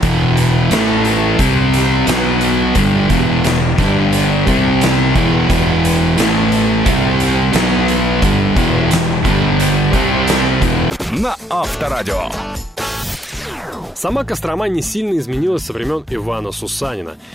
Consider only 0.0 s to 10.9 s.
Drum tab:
HH |xxxxxxxx|xxxxxxxx|xxxxxxxx|xxxxxxxx|
SD |--o--oo-|--oo--o-|--o---o-|--o---o-|
BD |o---o---|oo-o-o-o|o---o---|oo-o-o-o|